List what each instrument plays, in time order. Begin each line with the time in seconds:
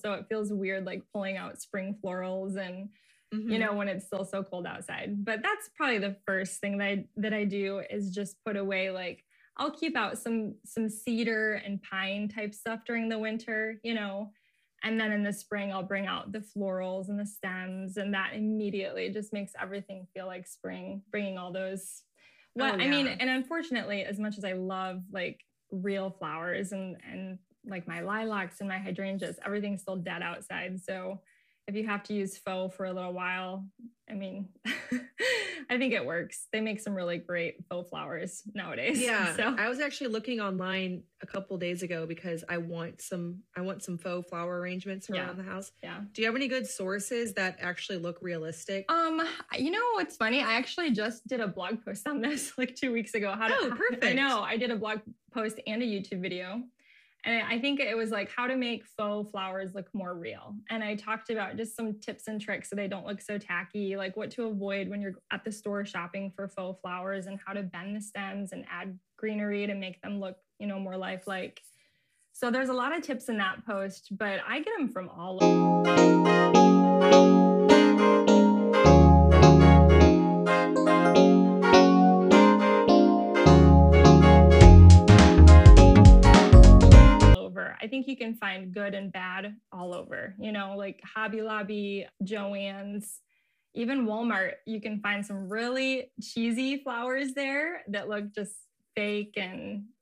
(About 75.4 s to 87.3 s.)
75.40 fm electric piano F3 C4 D#4 G#4
75.85 horn section F4 G#4 C5 D#5
75.96 fm electric piano F3 C4 D#4 A#4
76.25 horn section F4 G#4 C5 D#5
76.54 fm electric piano F#3 A#3 C#4 G#4
77.00 horn section F#4 G#4 A#4 C#5
77.11 fm electric piano F#3 A#3 C#4 G#4
77.69 fm electric piano G#3 C4 D4 A#4, horn section D4 G#4 A#4 C5
77.97 horn section D4 G#4 A#4 C5
78.27 fm electric piano G#3 C4 D4 A#4
78.73 horn section D4 G#4 A#4 C5
78.84 fm electric piano D#2 F#3 C#4 F4 G#4, horn section D#3 F4 F#4 G#4 C#5
79.31 horn section D#3 F4 F#4 G#4 C#5
79.42 fm electric piano D#2 F#3 C#4 F4 G#4
79.60 horn section D#3 F4 F#4 G#4 C#5
79.88 horn section D#3 F4 F#4 G#4 C#5
80.00 fm electric piano F3 C4 D#4 G#4
80.46 horn section D#4 F4 G#4 C5
80.76 fm electric piano D#4 C5
80.86 horn section D#4 F4 G#4 C5, fm electric piano D#5
81.05 fm electric piano G#4 F5
81.15 fm electric piano F#3 A#3 C#4 G#4
81.62 horn section C#4 F#4 G#4 A#4
81.73 fm electric piano F#3 A#3 C#4 F#4
82.31 fm electric piano G#3 C4 D4 A#4, horn section D4 G#4 A#4 C5
82.59 horn section D4 G#4 A#4 C5
82.88 fm electric piano G#3 C4 D4 F4
83.35 horn section D4 G#4 A#4 C5
83.45 fm electric piano D#2 F#3 C#4 F4 G#4, horn section D#3 F4 F#4 G#4 C#5
83.92 horn section D#3 F4 F#4 G#4 C#5
84.04 fm electric piano D#2 F#3 C#4 F4 G#4
84.21 horn section D#3 F4 F#4 G#4 C#5
84.50 horn section D#3 F4 F#4 G#4 C#5
84.61 fm bass F2, fm electric piano F3 C4 D#4 G#4, kick, closed hi-hat
84.90 closed hi-hat
85.08 fm bass G#2, horn section D#4 F4 G#4 C5, snare, closed hi-hat
85.18 fm bass D#2, fm electric piano F3 C4 D#4 G#4, snare, clap, closed hi-hat
85.38 fm bass D#2
85.47 horn section D#4 F4 G#4 C5, closed hi-hat
85.66 kick, closed hi-hat
85.77 fm bass G#1, fm electric piano F#3 A#3 C#4 G#4, closed hi-hat
85.95 fm bass G#2
86.05 kick, closed hi-hat
86.23 fm bass G#1, horn section C#4 F#4 G#4 A#4, closed hi-hat
86.34 fm electric piano F#4 D#5, snare, clap, closed hi-hat
86.53 fm bass A#1, fm electric piano F4 C#5, kick
86.63 fm bass F#1, closed hi-hat
86.81 fm bass F1, fm electric piano C#4 A#4, closed hi-hat
86.91 fm bass A#1, fm electric piano G#3 C4 D4 A#4, horn section D4 G#4 A#4 C5, kick, closed hi-hat
87.20 fm bass G#1, horn section D4 G#4 A#4 C5, closed hi-hat